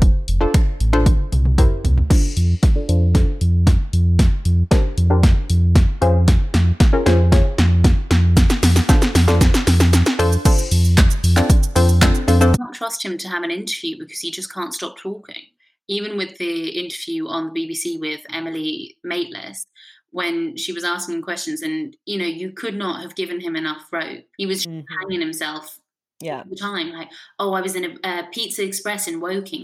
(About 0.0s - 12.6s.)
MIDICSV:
0, 0, Header, 1, 4, 480
1, 0, Start_track
1, 0, Tempo, 521739
1, 17, Time_signature, 4, 2, 24, 8
1, 11570, End_track
2, 0, Start_track
2, 0, Title_t, "Synth pluck"
2, 0, Program_c, 0, 84
2, 374, Note_on_c, 0, 62, 87
2, 376, Note_on_c, 0, 65, 80
2, 377, Note_on_c, 0, 69, 83
2, 378, Note_on_c, 0, 72, 95
2, 647, Note_off_c, 0, 62, 0
2, 648, Note_off_c, 0, 65, 0
2, 649, Note_off_c, 0, 69, 0
2, 649, Note_off_c, 0, 72, 0
2, 855, Note_on_c, 0, 62, 95
2, 857, Note_on_c, 0, 65, 85
2, 858, Note_on_c, 0, 69, 85
2, 859, Note_on_c, 0, 72, 103
2, 976, Note_off_c, 0, 62, 0
2, 977, Note_off_c, 0, 65, 0
2, 978, Note_off_c, 0, 69, 0
2, 978, Note_off_c, 0, 72, 0
2, 1454, Note_on_c, 0, 64, 88
2, 1454, Note_on_c, 0, 67, 80
2, 1457, Note_on_c, 0, 70, 75
2, 1458, Note_on_c, 0, 72, 90
2, 1727, Note_off_c, 0, 64, 0
2, 1727, Note_off_c, 0, 67, 0
2, 1729, Note_off_c, 0, 70, 0
2, 1729, Note_off_c, 0, 72, 0
2, 1934, Note_on_c, 0, 62, 98
2, 1936, Note_on_c, 0, 65, 86
2, 1938, Note_on_c, 0, 69, 86
2, 1939, Note_on_c, 0, 72, 105
2, 2275, Note_off_c, 0, 62, 0
2, 2276, Note_off_c, 0, 65, 0
2, 2277, Note_off_c, 0, 69, 0
2, 2277, Note_off_c, 0, 72, 0
2, 2535, Note_on_c, 0, 62, 79
2, 2537, Note_on_c, 0, 65, 72
2, 2538, Note_on_c, 0, 69, 75
2, 2540, Note_on_c, 0, 74, 85
2, 2604, Note_off_c, 0, 62, 0
2, 2605, Note_off_c, 0, 65, 0
2, 2606, Note_off_c, 0, 69, 0
2, 2607, Note_off_c, 0, 74, 0
2, 2654, Note_on_c, 0, 62, 90
2, 2657, Note_on_c, 0, 65, 80
2, 2657, Note_on_c, 0, 69, 84
2, 2659, Note_on_c, 0, 72, 99
2, 2792, Note_off_c, 0, 62, 0
2, 2793, Note_off_c, 0, 65, 0
2, 2793, Note_off_c, 0, 69, 0
2, 2794, Note_off_c, 0, 72, 0
2, 2895, Note_on_c, 0, 62, 77
2, 2897, Note_on_c, 0, 65, 76
2, 2899, Note_on_c, 0, 69, 72
2, 2900, Note_on_c, 0, 72, 87
2, 3439, Note_off_c, 0, 62, 0
2, 3440, Note_off_c, 0, 65, 0
2, 3441, Note_off_c, 0, 69, 0
2, 3442, Note_off_c, 0, 72, 0
2, 4332, Note_on_c, 0, 62, 82
2, 4335, Note_on_c, 0, 67, 76
2, 4336, Note_on_c, 0, 70, 76
2, 4338, Note_on_c, 0, 72, 88
2, 4538, Note_off_c, 0, 62, 0
2, 4540, Note_off_c, 0, 67, 0
2, 4540, Note_off_c, 0, 70, 0
2, 4541, Note_off_c, 0, 72, 0
2, 4693, Note_on_c, 0, 62, 91
2, 4693, Note_on_c, 0, 67, 77
2, 4696, Note_on_c, 0, 70, 79
2, 4697, Note_on_c, 0, 72, 94
2, 5170, Note_off_c, 0, 62, 0
2, 5171, Note_off_c, 0, 67, 0
2, 5172, Note_off_c, 0, 70, 0
2, 5172, Note_off_c, 0, 72, 0
2, 5534, Note_on_c, 0, 61, 91
2, 5536, Note_on_c, 0, 65, 86
2, 5537, Note_on_c, 0, 68, 85
2, 5538, Note_on_c, 0, 72, 105
2, 6208, Note_off_c, 0, 61, 0
2, 6209, Note_off_c, 0, 65, 0
2, 6209, Note_off_c, 0, 68, 0
2, 6210, Note_off_c, 0, 72, 0
2, 6374, Note_on_c, 0, 61, 82
2, 6377, Note_on_c, 0, 65, 76
2, 6378, Note_on_c, 0, 68, 72
2, 6380, Note_on_c, 0, 70, 93
2, 6444, Note_off_c, 0, 61, 0
2, 6445, Note_off_c, 0, 65, 0
2, 6446, Note_off_c, 0, 68, 0
2, 6447, Note_off_c, 0, 70, 0
2, 6494, Note_on_c, 0, 61, 90
2, 6495, Note_on_c, 0, 65, 88
2, 6497, Note_on_c, 0, 68, 82
2, 6499, Note_on_c, 0, 72, 99
2, 6632, Note_off_c, 0, 61, 0
2, 6632, Note_off_c, 0, 65, 0
2, 6633, Note_off_c, 0, 68, 0
2, 6634, Note_off_c, 0, 72, 0
2, 6734, Note_on_c, 0, 61, 82
2, 6736, Note_on_c, 0, 65, 74
2, 6737, Note_on_c, 0, 68, 76
2, 6739, Note_on_c, 0, 73, 90
2, 7279, Note_off_c, 0, 61, 0
2, 7280, Note_off_c, 0, 65, 0
2, 7280, Note_off_c, 0, 68, 0
2, 7281, Note_off_c, 0, 73, 0
2, 8177, Note_on_c, 0, 62, 87
2, 8178, Note_on_c, 0, 65, 78
2, 8180, Note_on_c, 0, 69, 78
2, 8181, Note_on_c, 0, 72, 95
2, 8381, Note_off_c, 0, 62, 0
2, 8382, Note_off_c, 0, 65, 0
2, 8382, Note_off_c, 0, 69, 0
2, 8383, Note_off_c, 0, 72, 0
2, 8535, Note_on_c, 0, 62, 91
2, 8536, Note_on_c, 0, 65, 85
2, 8537, Note_on_c, 0, 69, 79
2, 8540, Note_on_c, 0, 72, 98
2, 9011, Note_off_c, 0, 62, 0
2, 9012, Note_off_c, 0, 65, 0
2, 9013, Note_off_c, 0, 69, 0
2, 9014, Note_off_c, 0, 72, 0
2, 9374, Note_on_c, 0, 62, 102
2, 9376, Note_on_c, 0, 65, 95
2, 9377, Note_on_c, 0, 69, 94
2, 9379, Note_on_c, 0, 72, 116
2, 9512, Note_off_c, 0, 62, 0
2, 9512, Note_off_c, 0, 65, 0
2, 9513, Note_off_c, 0, 69, 0
2, 9514, Note_off_c, 0, 72, 0
2, 9616, Note_on_c, 0, 60, 85
2, 9617, Note_on_c, 0, 62, 80
2, 9618, Note_on_c, 0, 65, 81
2, 9620, Note_on_c, 0, 69, 82
2, 9621, Note_on_c, 0, 72, 98
2, 10092, Note_off_c, 0, 60, 0
2, 10093, Note_off_c, 0, 62, 0
2, 10093, Note_off_c, 0, 65, 0
2, 10094, Note_off_c, 0, 69, 0
2, 10094, Note_off_c, 0, 72, 0
2, 10455, Note_on_c, 0, 60, 84
2, 10456, Note_on_c, 0, 62, 77
2, 10458, Note_on_c, 0, 65, 80
2, 10459, Note_on_c, 0, 69, 77
2, 10460, Note_on_c, 0, 74, 94
2, 10660, Note_off_c, 0, 60, 0
2, 10661, Note_off_c, 0, 62, 0
2, 10662, Note_off_c, 0, 65, 0
2, 10662, Note_off_c, 0, 69, 0
2, 10662, Note_off_c, 0, 74, 0
2, 10815, Note_on_c, 0, 60, 86
2, 10817, Note_on_c, 0, 62, 80
2, 10817, Note_on_c, 0, 65, 77
2, 10819, Note_on_c, 0, 69, 79
2, 10820, Note_on_c, 0, 72, 96
2, 10952, Note_off_c, 0, 60, 0
2, 10953, Note_off_c, 0, 62, 0
2, 10953, Note_off_c, 0, 65, 0
2, 10954, Note_off_c, 0, 69, 0
2, 10955, Note_off_c, 0, 72, 0
2, 11055, Note_on_c, 0, 60, 106
2, 11056, Note_on_c, 0, 62, 92
2, 11057, Note_on_c, 0, 65, 95
2, 11058, Note_on_c, 0, 69, 95
2, 11060, Note_on_c, 0, 72, 109
2, 11192, Note_off_c, 0, 60, 0
2, 11193, Note_off_c, 0, 62, 0
2, 11193, Note_off_c, 0, 65, 0
2, 11194, Note_off_c, 0, 69, 0
2, 11195, Note_off_c, 0, 72, 0
2, 11295, Note_on_c, 0, 60, 90
2, 11296, Note_on_c, 0, 62, 83
2, 11298, Note_on_c, 0, 65, 80
2, 11299, Note_on_c, 0, 69, 80
2, 11300, Note_on_c, 0, 72, 99
2, 11364, Note_off_c, 0, 60, 0
2, 11365, Note_off_c, 0, 62, 0
2, 11365, Note_off_c, 0, 65, 0
2, 11366, Note_off_c, 0, 69, 0
2, 11367, Note_off_c, 0, 72, 0
2, 11415, Note_on_c, 0, 60, 96
2, 11416, Note_on_c, 0, 62, 93
2, 11417, Note_on_c, 0, 65, 90
2, 11418, Note_on_c, 0, 69, 90
2, 11419, Note_on_c, 0, 72, 105
2, 11536, Note_off_c, 0, 60, 0
2, 11537, Note_off_c, 0, 62, 0
2, 11537, Note_off_c, 0, 65, 0
2, 11538, Note_off_c, 0, 69, 0
2, 11538, Note_off_c, 0, 72, 0
2, 11570, End_track
3, 0, Start_track
3, 0, Title_t, "Sub bass"
3, 0, Program_c, 1, 38
3, 0, Note_on_c, 1, 29, 88
3, 108, Note_off_c, 1, 29, 0
3, 257, Note_on_c, 1, 29, 100
3, 423, Note_off_c, 1, 29, 0
3, 737, Note_on_c, 1, 33, 104
3, 1068, Note_off_c, 1, 33, 0
3, 1218, Note_on_c, 1, 36, 98
3, 1549, Note_off_c, 1, 36, 0
3, 1697, Note_on_c, 1, 36, 88
3, 1863, Note_off_c, 1, 36, 0
3, 2178, Note_on_c, 1, 41, 84
3, 2343, Note_off_c, 1, 41, 0
3, 2657, Note_on_c, 1, 41, 88
3, 2988, Note_off_c, 1, 41, 0
3, 3138, Note_on_c, 1, 41, 88
3, 3469, Note_off_c, 1, 41, 0
3, 3616, Note_on_c, 1, 41, 91
3, 3948, Note_off_c, 1, 41, 0
3, 4096, Note_on_c, 1, 41, 86
3, 4262, Note_off_c, 1, 41, 0
3, 4577, Note_on_c, 1, 41, 90
3, 4908, Note_off_c, 1, 41, 0
3, 5058, Note_on_c, 1, 41, 88
3, 5389, Note_off_c, 1, 41, 0
3, 5537, Note_on_c, 1, 41, 95
3, 5868, Note_off_c, 1, 41, 0
3, 6017, Note_on_c, 1, 41, 93
3, 6183, Note_off_c, 1, 41, 0
3, 6498, Note_on_c, 1, 41, 92
3, 6829, Note_off_c, 1, 41, 0
3, 6977, Note_on_c, 1, 41, 93
3, 7308, Note_off_c, 1, 41, 0
3, 7458, Note_on_c, 1, 41, 95
3, 7789, Note_off_c, 1, 41, 0
3, 7937, Note_on_c, 1, 41, 93
3, 8103, Note_off_c, 1, 41, 0
3, 8417, Note_on_c, 1, 41, 93
3, 8748, Note_off_c, 1, 41, 0
3, 8896, Note_on_c, 1, 41, 91
3, 9228, Note_off_c, 1, 41, 0
3, 9377, Note_on_c, 1, 41, 97
3, 9542, Note_off_c, 1, 41, 0
3, 9856, Note_on_c, 1, 41, 101
3, 10188, Note_off_c, 1, 41, 0
3, 10336, Note_on_c, 1, 41, 103
3, 10502, Note_off_c, 1, 41, 0
3, 10817, Note_on_c, 1, 41, 89
3, 11148, Note_off_c, 1, 41, 0
3, 11296, Note_on_c, 1, 41, 99
3, 11570, Note_off_c, 1, 41, 0
3, 11570, End_track
4, 0, Start_track
4, 0, Title_t, "Drums"
4, 17, Note_on_c, 9, 36, 112
4, 17, Note_on_c, 9, 42, 69
4, 109, Note_off_c, 9, 36, 0
4, 109, Note_off_c, 9, 42, 0
4, 258, Note_on_c, 9, 42, 54
4, 350, Note_off_c, 9, 42, 0
4, 499, Note_on_c, 9, 42, 65
4, 500, Note_on_c, 9, 26, 94
4, 500, Note_on_c, 9, 36, 114
4, 591, Note_off_c, 9, 42, 0
4, 592, Note_off_c, 9, 26, 0
4, 592, Note_off_c, 9, 36, 0
4, 740, Note_on_c, 9, 42, 56
4, 832, Note_off_c, 9, 42, 0
4, 859, Note_on_c, 9, 26, 66
4, 951, Note_off_c, 9, 26, 0
4, 977, Note_on_c, 9, 36, 113
4, 978, Note_on_c, 9, 42, 74
4, 978, Note_on_c, 9, 48, 55
4, 1069, Note_off_c, 9, 36, 0
4, 1070, Note_off_c, 9, 42, 0
4, 1070, Note_off_c, 9, 48, 0
4, 1218, Note_on_c, 9, 47, 68
4, 1219, Note_on_c, 9, 42, 56
4, 1310, Note_off_c, 9, 47, 0
4, 1311, Note_off_c, 9, 42, 0
4, 1338, Note_on_c, 9, 47, 64
4, 1430, Note_off_c, 9, 47, 0
4, 1456, Note_on_c, 9, 36, 98
4, 1457, Note_on_c, 9, 42, 65
4, 1457, Note_on_c, 9, 45, 81
4, 1548, Note_off_c, 9, 36, 0
4, 1549, Note_off_c, 9, 42, 0
4, 1549, Note_off_c, 9, 45, 0
4, 1698, Note_on_c, 9, 43, 87
4, 1699, Note_on_c, 9, 42, 49
4, 1790, Note_off_c, 9, 43, 0
4, 1791, Note_off_c, 9, 42, 0
4, 1818, Note_on_c, 9, 43, 84
4, 1910, Note_off_c, 9, 43, 0
4, 1937, Note_on_c, 9, 36, 120
4, 1938, Note_on_c, 9, 38, 53
4, 1938, Note_on_c, 9, 42, 69
4, 1938, Note_on_c, 9, 49, 89
4, 2029, Note_off_c, 9, 36, 0
4, 2030, Note_off_c, 9, 38, 0
4, 2030, Note_off_c, 9, 42, 0
4, 2030, Note_off_c, 9, 49, 0
4, 2178, Note_on_c, 9, 42, 56
4, 2270, Note_off_c, 9, 42, 0
4, 2417, Note_on_c, 9, 38, 55
4, 2418, Note_on_c, 9, 42, 64
4, 2420, Note_on_c, 9, 36, 110
4, 2509, Note_off_c, 9, 38, 0
4, 2510, Note_off_c, 9, 42, 0
4, 2512, Note_off_c, 9, 36, 0
4, 2658, Note_on_c, 9, 42, 54
4, 2750, Note_off_c, 9, 42, 0
4, 2896, Note_on_c, 9, 36, 107
4, 2897, Note_on_c, 9, 38, 62
4, 2897, Note_on_c, 9, 42, 70
4, 2988, Note_off_c, 9, 36, 0
4, 2989, Note_off_c, 9, 38, 0
4, 2989, Note_off_c, 9, 42, 0
4, 3138, Note_on_c, 9, 42, 56
4, 3230, Note_off_c, 9, 42, 0
4, 3375, Note_on_c, 9, 36, 100
4, 3377, Note_on_c, 9, 38, 62
4, 3377, Note_on_c, 9, 42, 64
4, 3467, Note_off_c, 9, 36, 0
4, 3469, Note_off_c, 9, 38, 0
4, 3469, Note_off_c, 9, 42, 0
4, 3618, Note_on_c, 9, 42, 50
4, 3710, Note_off_c, 9, 42, 0
4, 3856, Note_on_c, 9, 36, 115
4, 3857, Note_on_c, 9, 38, 69
4, 3857, Note_on_c, 9, 42, 72
4, 3948, Note_off_c, 9, 36, 0
4, 3949, Note_off_c, 9, 38, 0
4, 3949, Note_off_c, 9, 42, 0
4, 4097, Note_on_c, 9, 42, 58
4, 4189, Note_off_c, 9, 42, 0
4, 4336, Note_on_c, 9, 38, 70
4, 4337, Note_on_c, 9, 42, 63
4, 4339, Note_on_c, 9, 36, 109
4, 4428, Note_off_c, 9, 38, 0
4, 4429, Note_off_c, 9, 42, 0
4, 4431, Note_off_c, 9, 36, 0
4, 4578, Note_on_c, 9, 42, 57
4, 4670, Note_off_c, 9, 42, 0
4, 4815, Note_on_c, 9, 36, 108
4, 4815, Note_on_c, 9, 38, 75
4, 4816, Note_on_c, 9, 42, 73
4, 4907, Note_off_c, 9, 36, 0
4, 4907, Note_off_c, 9, 38, 0
4, 4908, Note_off_c, 9, 42, 0
4, 5056, Note_on_c, 9, 42, 55
4, 5148, Note_off_c, 9, 42, 0
4, 5295, Note_on_c, 9, 36, 103
4, 5295, Note_on_c, 9, 38, 77
4, 5295, Note_on_c, 9, 42, 67
4, 5387, Note_off_c, 9, 36, 0
4, 5387, Note_off_c, 9, 38, 0
4, 5387, Note_off_c, 9, 42, 0
4, 5537, Note_on_c, 9, 42, 51
4, 5629, Note_off_c, 9, 42, 0
4, 5776, Note_on_c, 9, 36, 117
4, 5776, Note_on_c, 9, 38, 83
4, 5776, Note_on_c, 9, 42, 74
4, 5868, Note_off_c, 9, 36, 0
4, 5868, Note_off_c, 9, 38, 0
4, 5868, Note_off_c, 9, 42, 0
4, 6016, Note_on_c, 9, 38, 90
4, 6016, Note_on_c, 9, 42, 57
4, 6108, Note_off_c, 9, 38, 0
4, 6108, Note_off_c, 9, 42, 0
4, 6257, Note_on_c, 9, 38, 83
4, 6258, Note_on_c, 9, 42, 65
4, 6260, Note_on_c, 9, 36, 115
4, 6349, Note_off_c, 9, 38, 0
4, 6350, Note_off_c, 9, 42, 0
4, 6352, Note_off_c, 9, 36, 0
4, 6498, Note_on_c, 9, 38, 87
4, 6500, Note_on_c, 9, 42, 59
4, 6590, Note_off_c, 9, 38, 0
4, 6592, Note_off_c, 9, 42, 0
4, 6737, Note_on_c, 9, 36, 113
4, 6738, Note_on_c, 9, 38, 90
4, 6738, Note_on_c, 9, 42, 77
4, 6829, Note_off_c, 9, 36, 0
4, 6830, Note_off_c, 9, 38, 0
4, 6830, Note_off_c, 9, 42, 0
4, 6977, Note_on_c, 9, 38, 91
4, 6978, Note_on_c, 9, 42, 57
4, 7069, Note_off_c, 9, 38, 0
4, 7070, Note_off_c, 9, 42, 0
4, 7216, Note_on_c, 9, 36, 102
4, 7217, Note_on_c, 9, 38, 96
4, 7217, Note_on_c, 9, 42, 69
4, 7308, Note_off_c, 9, 36, 0
4, 7309, Note_off_c, 9, 38, 0
4, 7309, Note_off_c, 9, 42, 0
4, 7458, Note_on_c, 9, 38, 97
4, 7460, Note_on_c, 9, 42, 53
4, 7550, Note_off_c, 9, 38, 0
4, 7552, Note_off_c, 9, 42, 0
4, 7698, Note_on_c, 9, 36, 121
4, 7698, Note_on_c, 9, 42, 75
4, 7698, Note_on_c, 9, 82, 75
4, 7699, Note_on_c, 9, 38, 97
4, 7790, Note_off_c, 9, 36, 0
4, 7790, Note_off_c, 9, 42, 0
4, 7790, Note_off_c, 9, 82, 0
4, 7791, Note_off_c, 9, 38, 0
4, 7819, Note_on_c, 9, 38, 98
4, 7819, Note_on_c, 9, 82, 64
4, 7911, Note_off_c, 9, 38, 0
4, 7911, Note_off_c, 9, 82, 0
4, 7939, Note_on_c, 9, 38, 108
4, 7939, Note_on_c, 9, 46, 86
4, 7939, Note_on_c, 9, 82, 60
4, 8031, Note_off_c, 9, 38, 0
4, 8031, Note_off_c, 9, 46, 0
4, 8031, Note_off_c, 9, 82, 0
4, 8059, Note_on_c, 9, 38, 99
4, 8059, Note_on_c, 9, 82, 69
4, 8151, Note_off_c, 9, 38, 0
4, 8151, Note_off_c, 9, 82, 0
4, 8178, Note_on_c, 9, 38, 103
4, 8179, Note_on_c, 9, 42, 65
4, 8179, Note_on_c, 9, 82, 71
4, 8181, Note_on_c, 9, 36, 119
4, 8270, Note_off_c, 9, 38, 0
4, 8271, Note_off_c, 9, 42, 0
4, 8271, Note_off_c, 9, 82, 0
4, 8273, Note_off_c, 9, 36, 0
4, 8297, Note_on_c, 9, 82, 58
4, 8298, Note_on_c, 9, 38, 103
4, 8389, Note_off_c, 9, 82, 0
4, 8390, Note_off_c, 9, 38, 0
4, 8418, Note_on_c, 9, 38, 104
4, 8420, Note_on_c, 9, 46, 82
4, 8420, Note_on_c, 9, 82, 61
4, 8510, Note_off_c, 9, 38, 0
4, 8512, Note_off_c, 9, 46, 0
4, 8512, Note_off_c, 9, 82, 0
4, 8538, Note_on_c, 9, 38, 102
4, 8538, Note_on_c, 9, 82, 72
4, 8630, Note_off_c, 9, 38, 0
4, 8630, Note_off_c, 9, 82, 0
4, 8657, Note_on_c, 9, 36, 117
4, 8658, Note_on_c, 9, 38, 115
4, 8658, Note_on_c, 9, 42, 81
4, 8658, Note_on_c, 9, 82, 76
4, 8749, Note_off_c, 9, 36, 0
4, 8750, Note_off_c, 9, 38, 0
4, 8750, Note_off_c, 9, 42, 0
4, 8750, Note_off_c, 9, 82, 0
4, 8778, Note_on_c, 9, 38, 107
4, 8781, Note_on_c, 9, 82, 64
4, 8870, Note_off_c, 9, 38, 0
4, 8873, Note_off_c, 9, 82, 0
4, 8897, Note_on_c, 9, 38, 114
4, 8898, Note_on_c, 9, 46, 80
4, 8898, Note_on_c, 9, 82, 57
4, 8989, Note_off_c, 9, 38, 0
4, 8990, Note_off_c, 9, 46, 0
4, 8990, Note_off_c, 9, 82, 0
4, 9016, Note_on_c, 9, 82, 62
4, 9017, Note_on_c, 9, 38, 111
4, 9108, Note_off_c, 9, 82, 0
4, 9109, Note_off_c, 9, 38, 0
4, 9137, Note_on_c, 9, 38, 117
4, 9137, Note_on_c, 9, 42, 67
4, 9137, Note_on_c, 9, 82, 69
4, 9229, Note_off_c, 9, 38, 0
4, 9229, Note_off_c, 9, 42, 0
4, 9229, Note_off_c, 9, 82, 0
4, 9256, Note_on_c, 9, 82, 45
4, 9258, Note_on_c, 9, 38, 115
4, 9348, Note_off_c, 9, 82, 0
4, 9350, Note_off_c, 9, 38, 0
4, 9379, Note_on_c, 9, 46, 73
4, 9379, Note_on_c, 9, 82, 56
4, 9471, Note_off_c, 9, 46, 0
4, 9471, Note_off_c, 9, 82, 0
4, 9498, Note_on_c, 9, 82, 67
4, 9590, Note_off_c, 9, 82, 0
4, 9618, Note_on_c, 9, 36, 127
4, 9618, Note_on_c, 9, 42, 78
4, 9618, Note_on_c, 9, 49, 101
4, 9618, Note_on_c, 9, 82, 80
4, 9710, Note_off_c, 9, 36, 0
4, 9710, Note_off_c, 9, 42, 0
4, 9710, Note_off_c, 9, 49, 0
4, 9710, Note_off_c, 9, 82, 0
4, 9737, Note_on_c, 9, 82, 68
4, 9829, Note_off_c, 9, 82, 0
4, 9858, Note_on_c, 9, 46, 86
4, 9858, Note_on_c, 9, 82, 62
4, 9950, Note_off_c, 9, 46, 0
4, 9950, Note_off_c, 9, 82, 0
4, 9978, Note_on_c, 9, 82, 68
4, 10070, Note_off_c, 9, 82, 0
4, 10097, Note_on_c, 9, 42, 66
4, 10097, Note_on_c, 9, 82, 68
4, 10099, Note_on_c, 9, 39, 102
4, 10100, Note_on_c, 9, 36, 124
4, 10100, Note_on_c, 9, 38, 78
4, 10189, Note_off_c, 9, 42, 0
4, 10189, Note_off_c, 9, 82, 0
4, 10191, Note_off_c, 9, 39, 0
4, 10192, Note_off_c, 9, 36, 0
4, 10192, Note_off_c, 9, 38, 0
4, 10217, Note_on_c, 9, 82, 60
4, 10309, Note_off_c, 9, 82, 0
4, 10340, Note_on_c, 9, 46, 83
4, 10340, Note_on_c, 9, 82, 59
4, 10432, Note_off_c, 9, 46, 0
4, 10432, Note_off_c, 9, 82, 0
4, 10457, Note_on_c, 9, 82, 75
4, 10458, Note_on_c, 9, 39, 73
4, 10549, Note_off_c, 9, 82, 0
4, 10550, Note_off_c, 9, 39, 0
4, 10577, Note_on_c, 9, 36, 121
4, 10578, Note_on_c, 9, 42, 79
4, 10578, Note_on_c, 9, 82, 79
4, 10669, Note_off_c, 9, 36, 0
4, 10670, Note_off_c, 9, 42, 0
4, 10670, Note_off_c, 9, 82, 0
4, 10700, Note_on_c, 9, 82, 64
4, 10792, Note_off_c, 9, 82, 0
4, 10819, Note_on_c, 9, 46, 80
4, 10819, Note_on_c, 9, 82, 57
4, 10911, Note_off_c, 9, 46, 0
4, 10911, Note_off_c, 9, 82, 0
4, 10937, Note_on_c, 9, 82, 64
4, 11029, Note_off_c, 9, 82, 0
4, 11056, Note_on_c, 9, 36, 107
4, 11057, Note_on_c, 9, 42, 72
4, 11057, Note_on_c, 9, 82, 67
4, 11058, Note_on_c, 9, 39, 115
4, 11060, Note_on_c, 9, 38, 92
4, 11148, Note_off_c, 9, 36, 0
4, 11149, Note_off_c, 9, 42, 0
4, 11149, Note_off_c, 9, 82, 0
4, 11150, Note_off_c, 9, 39, 0
4, 11152, Note_off_c, 9, 38, 0
4, 11176, Note_on_c, 9, 82, 45
4, 11268, Note_off_c, 9, 82, 0
4, 11299, Note_on_c, 9, 46, 73
4, 11299, Note_on_c, 9, 82, 54
4, 11391, Note_off_c, 9, 46, 0
4, 11391, Note_off_c, 9, 82, 0
4, 11418, Note_on_c, 9, 82, 71
4, 11510, Note_off_c, 9, 82, 0
4, 11538, Note_on_c, 9, 36, 126
4, 11538, Note_on_c, 9, 42, 76
4, 11538, Note_on_c, 9, 82, 76
4, 11570, Note_off_c, 9, 36, 0
4, 11570, Note_off_c, 9, 42, 0
4, 11570, Note_off_c, 9, 82, 0
4, 11570, End_track
0, 0, End_of_file